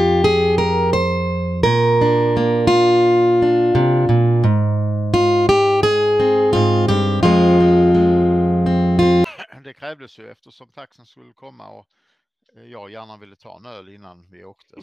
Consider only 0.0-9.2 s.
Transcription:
0.00 1.65 F2 medium
0.00 0.24 F4 medium
0.00 0.94 G4 medium
0.24 0.58 G#4 medium
0.58 0.93 A#4 medium
0.93 1.63 C5 medium
1.63 3.74 A#2 medium
1.63 2.67 A#4 medium
2.01 3.40 D4 soft
2.37 4.41 A#3 soft
2.67 4.43 F4 medium
3.42 4.41 D4 soft
3.75 4.09 C3 medium
4.09 4.44 A#2 medium
4.44 6.53 G#2 medium
5.14 5.49 F4 medium
5.49 5.83 G4 medium
5.83 6.52 G#4 loud
6.20 7.25 C4 soft
6.53 6.89 G#2 medium
6.53 6.88 F4 medium
6.88 7.23 G2 medium
6.88 7.22 G4 medium
7.23 9.24 F2 medium
7.23 9.24 F3 soft
7.23 7.93 G#3 soft
7.23 7.59 C4 soft
7.23 8.98 F4 medium
7.60 8.65 C4 soft
7.95 9.24 G#3 soft
8.66 9.01 C4 soft
8.99 9.24 C4 soft
8.99 9.24 F4 medium

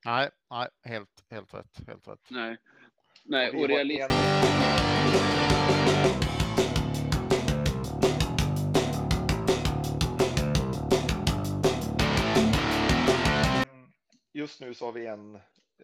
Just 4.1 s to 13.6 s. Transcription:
4.10 4.22 G1 loud
4.10 4.57 G2 medium
4.10 4.58 G2 loud
4.10 4.59 D3 medium
4.10 4.59 D3 loud
4.10 4.60 G3 loud
4.10 4.56 D4 loud
4.10 4.61 G5 loud
4.23 4.39 G2 medium
4.23 crash medium
4.41 4.57 G1 medium
4.41 snare loud
4.41 crash medium
4.59 4.75 D2 loud
4.59 5.12 G2 loud
4.59 5.13 D3 medium
4.59 5.14 G3 loud
4.59 4.78 C4 medium
4.59 4.79 E5 loud
4.59 crash medium
4.77 4.94 G1 loud
4.77 5.86 A#3 medium
4.77 5.86 D5 medium
4.77 kick loud
4.77 crash medium
4.96 5.12 G1 medium
4.96 crash medium
5.06 snare soft
5.13 5.29 G1 loud
5.13 6.02 G2 medium
5.13 6.04 D3 medium
5.13 snare loud
5.13 crash medium
5.17 6.04 G3 medium
5.31 5.47 F1 medium
5.31 crash medium
5.50 5.66 G1 loud
5.50 kick loud
5.50 snare medium
5.67 5.84 G1 medium
5.67 snare medium
5.85 6.01 G1 medium
5.85 snare loud
6.04 6.20 C2 medium
6.04 snare loud
6.22 6.38 D1 medium
6.22 kick medium
6.22 crash medium
6.40 6.57 A1 medium
6.40 kick medium
6.40 closed hi-hat medium
6.57 6.75 D1 medium
6.57 snare loud
6.57 closed hi-hat medium
6.75 7.09 D1 medium
6.75 kick medium
6.75 closed hi-hat medium
6.94 closed hi-hat medium
7.12 7.29 E1 medium
7.12 kick loud
7.12 closed hi-hat medium
7.30 7.47 F1 medium
7.30 snare loud
7.30 closed hi-hat medium
7.48 7.65 D2 medium
7.48 kick loud
7.48 closed hi-hat medium
7.65 7.82 C2 medium
7.65 kick medium
7.65 closed hi-hat medium
7.83 8.00 D1 medium
7.83 closed hi-hat medium
8.01 8.18 D1 medium
8.01 snare loud
8.01 closed hi-hat medium
8.20 8.37 E1 medium
8.20 kick loud
8.20 closed hi-hat medium
8.38 8.72 G1 medium
8.38 kick loud
8.38 closed hi-hat medium
8.56 closed hi-hat medium
8.74 8.91 D1 medium
8.74 snare loud
8.74 closed hi-hat medium
8.92 9.09 D1 medium
8.92 closed hi-hat medium
9.10 9.27 D1 medium
9.10 kick medium
9.10 closed hi-hat medium
9.29 9.46 A1 medium
9.29 kick loud
9.29 closed hi-hat medium
9.46 9.63 D1 medium
9.46 snare loud
9.46 closed hi-hat medium
9.65 9.98 D1 medium
9.65 kick medium
9.65 closed hi-hat medium
9.84 closed hi-hat medium
10.01 10.17 E1 medium
10.01 kick loud
10.01 closed hi-hat medium
10.18 10.35 F1 medium
10.18 snare loud
10.18 closed hi-hat medium
10.37 10.54 D2 medium
10.37 kick loud
10.37 closed hi-hat medium
10.55 10.71 C2 medium
10.55 kick medium
10.55 closed hi-hat medium
10.73 10.89 D1 medium
10.73 closed hi-hat medium
10.91 11.07 D1 medium
10.91 snare loud
10.91 closed hi-hat medium
11.09 11.25 E1 medium
11.09 kick loud
11.09 closed hi-hat medium
11.27 11.60 G1 medium
11.27 kick loud
11.27 closed hi-hat medium
11.44 closed hi-hat medium
11.63 11.80 D1 medium
11.63 snare loud
11.63 closed hi-hat medium
11.81 11.98 D1 medium
11.81 closed hi-hat medium
11.99 12.16 D1 medium
11.99 12.16 D2 medium
11.99 12.15 A2 medium
11.99 12.17 D3 medium
11.99 kick medium
11.99 closed hi-hat medium
12.17 12.34 A1 medium
12.17 12.34 A2 medium
12.17 12.34 E3 medium
12.17 12.35 A3 loud
12.17 kick medium
12.17 closed hi-hat medium
12.35 12.52 D1 medium
12.35 12.49 D2 medium
12.35 12.50 A2 medium
12.35 snare loud
12.35 closed hi-hat medium
12.53 12.87 D1 medium
12.53 12.88 D2 medium
12.53 12.89 A2 medium
12.53 12.89 D3 medium
12.53 kick loud
12.53 closed hi-hat medium
12.71 closed hi-hat medium
12.89 13.06 E1 medium
12.89 13.06 E2 medium
12.89 13.07 B2 medium
12.89 13.07 E3 medium
12.89 kick loud
12.89 closed hi-hat medium
13.06 13.24 F1 medium
13.06 13.24 F2 medium
13.06 13.25 C3 loud
13.06 13.25 F3 loud
13.06 snare loud
13.06 closed hi-hat medium
13.25 13.42 D2 medium
13.25 13.42 D3 medium
13.25 13.43 A3 medium
13.25 13.43 D4 loud
13.25 kick loud
13.25 closed hi-hat medium
13.43 13.60 C2 medium
13.43 13.60 C3 medium
13.43 13.61 G3 medium
13.43 13.61 C4 loud
13.43 kick loud
13.43 closed hi-hat medium
13.54 snare soft
13.61 13.64 D2 medium

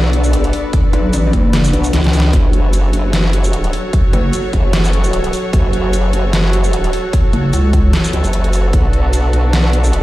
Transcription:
0.00 0.52 B1 loud
0.00 2.29 B3 medium
0.00 2.33 D4 medium
0.00 2.29 F#4 medium
0.00 2.29 A4 medium
0.00 3.81 B4 medium
0.00 2.29 D5 medium
0.00 2.87 B5 medium
0.13 closed hi-hat medium
0.24 shaker medium
0.33 closed hi-hat medium
0.44 closed hi-hat soft
0.53 open hi-hat medium
0.73 kick loud
0.73 closed hi-hat medium
0.93 1.12 B1 loud
0.93 closed hi-hat medium
1.13 1.32 A1 loud
1.13 closed hi-hat medium
1.13 shaker medium
1.33 1.72 F#1 loud
1.33 kick medium
1.33 closed hi-hat medium
1.53 snare loud
1.53 closed hi-hat medium
1.64 shaker medium
1.73 1.92 B1 loud
1.73 closed hi-hat medium
1.84 closed hi-hat soft
1.84 shaker medium
1.93 2.32 C#2 loud
1.93 snare medium
1.93 closed hi-hat medium
2.04 snare medium
2.04 closed hi-hat soft
2.13 open hi-hat medium
2.13 shaker medium
2.20 snare medium
2.33 2.92 F#1 loud
2.33 8.69 F#3 medium
2.33 10.02 F#4 medium
2.33 9.28 F#4 medium
2.33 10.02 A4 medium
2.33 8.69 C#5 medium
2.33 kick loud
2.33 closed hi-hat medium
2.53 closed hi-hat medium
2.58 9.63 C#5 loud
2.64 10.02 A5 medium
2.73 closed hi-hat medium
2.73 shaker medium
2.93 3.72 F#1 loud
2.93 closed hi-hat medium
3.13 snare loud
3.13 closed hi-hat medium
3.33 closed hi-hat medium
3.44 shaker medium
3.53 closed hi-hat medium
3.64 closed hi-hat soft
3.73 open hi-hat medium
3.93 kick loud
3.93 closed hi-hat medium
4.13 4.32 F#1 loud
4.13 closed hi-hat medium
4.33 closed hi-hat medium
4.33 shaker medium
4.53 5.32 F#1 loud
4.53 kick medium
4.53 closed hi-hat medium
4.73 snare loud
4.73 closed hi-hat medium
4.84 shaker medium
4.93 closed hi-hat medium
5.04 closed hi-hat soft
5.04 shaker medium
5.13 closed hi-hat medium
5.24 closed hi-hat soft
5.33 open hi-hat medium
5.33 shaker soft
5.53 6.12 F#1 loud
5.53 kick loud
5.53 closed hi-hat medium
5.73 closed hi-hat medium
5.93 closed hi-hat medium
5.93 shaker medium
6.13 6.92 F#1 loud
6.13 closed hi-hat medium
6.33 snare loud
6.33 closed hi-hat medium
6.53 closed hi-hat medium
6.64 shaker medium
6.73 closed hi-hat medium
6.84 closed hi-hat soft
6.93 open hi-hat medium
7.13 kick loud
7.13 closed hi-hat medium
7.33 7.52 F#1 loud
7.33 closed hi-hat medium
7.53 7.92 C#2 loud
7.53 closed hi-hat medium
7.53 shaker medium
7.73 kick medium
7.73 closed hi-hat medium
7.93 snare loud
7.93 closed hi-hat medium
8.04 shaker medium
8.13 8.22 C#2 medium
8.13 closed hi-hat medium
8.24 8.72 F#1 loud
8.24 closed hi-hat soft
8.24 shaker medium
8.33 closed hi-hat medium
8.44 closed hi-hat soft
8.53 open hi-hat medium
8.53 shaker soft
8.73 9.32 B1 loud
8.73 10.02 B3 medium
8.73 10.02 D4 medium
8.73 kick loud
8.73 closed hi-hat medium
8.83 10.02 B4 medium
8.93 closed hi-hat medium
9.13 closed hi-hat medium
9.13 shaker medium
9.33 10.02 B1 loud
9.33 closed hi-hat medium
9.53 snare loud
9.53 closed hi-hat medium
9.73 closed hi-hat medium
9.84 shaker medium
9.93 closed hi-hat medium

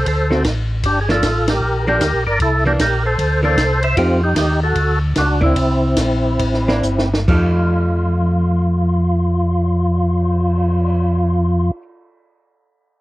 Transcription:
0.06 0.44 D2 medium
0.06 0.43 A4 medium
0.06 0.43 C5 medium
0.06 kick soft
0.06 ride medium
0.30 0.43 D3 medium
0.30 0.43 A3 medium
0.30 0.44 C4 medium
0.30 0.44 F#4 medium
0.30 snare soft
0.44 0.83 A1 medium
0.44 kick soft
0.44 snare medium
0.44 hi-hat pedal medium
0.44 ride medium
0.83 1.21 G1 medium
0.83 1.00 D4 medium
0.83 1.00 G4 medium
0.83 kick soft
0.83 ride medium
1.01 1.09 G#4 medium
1.09 1.22 F3 medium
1.09 1.22 A#3 medium
1.09 1.22 D4 medium
1.09 1.46 F4 medium
1.09 1.50 A4 medium
1.09 snare medium
1.22 1.60 A1 medium
1.22 kick soft
1.22 snare medium
1.22 hi-hat pedal medium
1.22 ride medium
1.47 1.85 G4 medium
1.47 1.87 A#4 loud
1.47 snare medium
1.47 ride medium
1.60 1.99 A#1 medium
1.87 2.00 F3 medium
1.87 2.00 A#3 medium
1.87 2.00 D4 medium
1.87 2.24 G4 medium
1.87 2.24 A#4 loud
2.01 2.13 D2 medium
2.01 kick soft
2.01 snare medium
2.01 hi-hat pedal medium
2.01 ride medium
2.13 2.26 A#1 soft
2.27 2.39 G1 medium
2.27 2.39 A#4 medium
2.27 2.39 D5 medium
2.40 2.78 C2 medium
2.40 2.64 E4 medium
2.40 2.64 A4 medium
2.40 kick soft
2.40 ride medium
2.65 2.78 E3 medium
2.65 2.78 A#3 medium
2.65 2.78 D4 medium
2.65 2.73 G4 medium
2.65 2.73 A#4 medium
2.79 3.17 A#1 medium
2.79 3.03 G4 medium
2.79 3.06 A#4 medium
2.79 kick soft
2.79 snare medium
2.79 hi-hat pedal medium
2.79 ride medium
3.06 3.41 A4 medium
3.06 3.41 C5 medium
3.18 3.56 D2 medium
3.18 kick soft
3.18 ride medium
3.43 3.55 E3 medium
3.43 3.56 A#3 medium
3.43 3.56 D4 medium
3.43 3.80 A4 medium
3.43 3.83 C5 medium
3.57 3.95 C2 medium
3.57 kick soft
3.57 snare medium
3.57 hi-hat pedal medium
3.57 ride medium
3.83 3.96 C5 medium
3.83 3.97 E5 medium
3.83 ride soft
3.97 4.34 F2 medium
3.97 4.19 F3 medium
3.97 4.19 A3 medium
3.97 4.21 C4 medium
3.97 4.19 D#4 medium
3.97 4.23 F4 medium
3.97 4.19 G4 medium
3.97 kick soft
3.97 ride medium
4.24 4.36 D#4 medium
4.24 4.35 G4 medium
4.35 4.73 D#2 medium
4.35 4.60 D#4 medium
4.35 4.60 G4 loud
4.35 kick soft
4.35 snare medium
4.35 hi-hat pedal medium
4.35 ride medium
4.63 4.99 F#4 medium
4.63 4.99 A4 medium
4.75 5.13 D2 medium
4.75 kick soft
4.75 ride medium
5.15 5.54 C#2 medium
5.15 5.41 D4 medium
5.15 5.40 F#4 medium
5.15 kick soft
5.15 snare medium
5.15 hi-hat pedal soft
5.15 ride medium
5.41 5.54 A#3 medium
5.41 5.54 D4 medium
5.41 5.54 E4 medium
5.41 7.09 E4 medium
5.41 kick soft
5.45 7.10 C4 medium
5.56 5.96 C2 medium
5.56 kick soft
5.56 ride medium
5.97 6.38 A#1 medium
5.97 kick soft
5.97 snare medium
5.97 hi-hat pedal medium
5.97 ride medium
6.39 6.82 A1 medium
6.39 kick soft
6.39 ride medium
6.54 snare soft
6.68 6.82 A#3 medium
6.68 6.82 D4 medium
6.68 6.83 E4 medium
6.68 snare soft
6.83 7.27 G1 medium
6.83 hi-hat pedal medium
6.99 snare medium
7.14 snare medium
7.28 11.71 F2 medium
7.28 11.81 F3 medium
7.28 11.82 A3 medium
7.28 11.83 D#4 medium
7.28 11.71 F4 medium
7.28 11.83 G4 medium
7.28 kick medium
7.28 crash medium
7.58 cymbal swell soft

